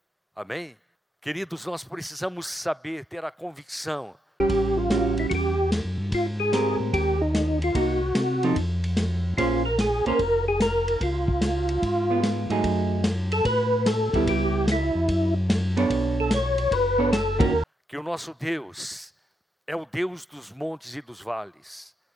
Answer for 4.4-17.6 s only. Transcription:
Already playing: G3 C#4 G4
4.49 A1, kick, ride
4.77 F4
4.90 G3 C#4 F#4, snare, hi-hat pedal, ride
5.17 E4, ride
5.30 E2 F#4, kick, ride
5.35 G4
5.72 snare, hi-hat pedal, ride
5.84 F#2
5.98 G2
6.12 G#2 F4, kick, ride
6.40 G#4
6.52 G#3 C4 G4 A#4, snare, hi-hat pedal, ride
6.80 A2
6.93 D#2 G4, kick, ride
7.21 D#4
7.34 snare, hi-hat pedal, ride
7.62 F4, ride
7.75 C2 A#3 D#4 F#4, kick, ride
8.15 C3, snare, hi-hat pedal, ride
8.43 F3 C4 D#4 A4, ride
8.56 F2, kick, ride
8.84 ride
8.97 snare, hi-hat pedal, ride
9.38 A#1 A#3 C#4 F4 G#4 C5, kick, ride
9.65 A#4
9.78 G#4, snare, hi-hat pedal, ride
10.05 A#1 A#3 C#4 G#4 A#4 C5, ride
10.18 F1, kick, ride
10.48 G#4
10.60 A#4, snare, hi-hat pedal, ride
10.88 ride
11.00 C#2 F4, kick, ride
11.28 kick
11.41 snare, hi-hat pedal, ride
11.69 ride
11.82 G#2, kick, ride
12.10 G#3 B3 F4
12.23 snare, hi-hat pedal, ride
12.50 G#2 F#3 A3 D#4 G#4, ride
12.64 F#2, kick, ride
13.04 snare, hi-hat pedal, ride
13.32 A4, ride
13.45 A2 B4, kick, ride
13.86 A4, snare, hi-hat pedal, ride
14.13 D2 G3 B3 E4, kick, ride
14.27 C#2 G4, kick, ride
14.67 snare, hi-hat pedal, ride
14.72 E4
14.95 F2
15.08 F#2, kick, ride
15.50 snare, hi-hat pedal, ride
15.77 B3 D4 A4 C#5, ride
15.90 B1, kick, ride
16.20 A4
16.31 C#5, snare, hi-hat pedal, ride
16.58 ride
16.71 F#1 B4, kick, ride
16.98 B3 D4 A4 C#5
17.13 A4, snare, hi-hat pedal, ride
17.39 D#3 A#3 C#4 F#4 A#4, kick, ride
17.53 D#2

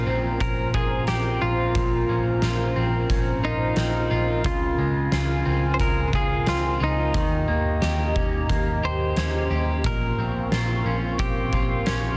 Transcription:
Already playing: A#2 C#4 F4 A#4 C5 A#5
0.07 A#1 C4
0.40 A#1 C#4 A#4, kick, closed hi-hat
0.74 A#1 F4 G#4, kick
1.07 A#1 C4 G4, snare, closed hi-hat
1.41 A#1 F4
1.75 A#1 A#2, kick, closed hi-hat
2.09 A#1 C#4
2.42 A#1 F4, snare, closed hi-hat
2.76 A#1 C4
3.10 A#1 C#4, kick, closed hi-hat
3.43 A#1 D#4 F4
3.76 A#1 C4, snare, closed hi-hat
4.11 A#1 F4
4.44 C#2 C#3 F4 G#5, kick, closed hi-hat
4.78 C#2 G#3
5.12 C#2 F4, snare, closed hi-hat
5.45 C#2 C4
5.74 C5
5.79 C#2 G#3 A#4, kick, closed hi-hat
6.13 C#2 F4 G#4, kick
6.46 C#2 C4 F4, snare, closed hi-hat
6.80 C#2 D#4 F4
7.14 D#2 D#3 G4 D#5 A#5, kick, closed hi-hat
7.48 D#2 A#3
7.82 D#2 G4, snare, closed hi-hat
8.16 D#2 C#4, kick
8.49 D#2 A#3, kick, closed hi-hat
8.83 D#2 G4 C5
9.16 D#2 C#4, snare, closed hi-hat
9.50 D#2 G4
9.84 A#1 A#2 A#4 F5 C6 C#6, kick, closed hi-hat
10.18 A#1 C4
10.52 A#1 F4, snare, closed hi-hat
10.85 A#1 C#4
11.19 A#1 C4 G4, kick, closed hi-hat
11.53 A#1 F4, kick
11.86 A#1 C#4, snare, closed hi-hat

